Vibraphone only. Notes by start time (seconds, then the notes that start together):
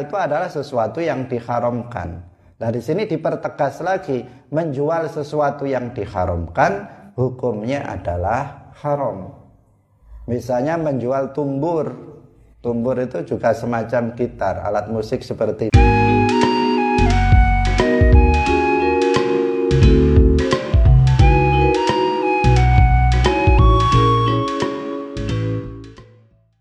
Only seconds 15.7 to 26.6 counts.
15.73 B3 D#4 F#4 A#4
16.07 B3 D#4 F#4 G#4
17.77 B3 D#4 F#4 A#4
18.45 C#4 F4 F#4 G#4
18.80 C#4 F4 F#4 A#4
19.82 C4 E4 F#4 A4
20.39 C5
20.51 D5
20.73 E5
20.85 F#5
21.07 A5
21.18 D#4 E4 F#4 B4
21.52 D#4 E4 F#4 A#4
21.61 B4
23.23 D#4 E4 F#4 C#5
23.91 C#4 E4 G#4 A#4
24.26 C#4 E4 G#4 C#5
25.28 C#4 E4 G4 B4
25.84 A4
25.97 B4
26.19 C#5
26.31 E5
26.52 G5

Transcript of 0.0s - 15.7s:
itu adalah sesuatu yang diharamkan. Nah di sini dipertegas lagi menjual sesuatu yang diharamkan hukumnya adalah haram. Misalnya menjual tumbur. Tumbur itu juga semacam gitar, alat musik seperti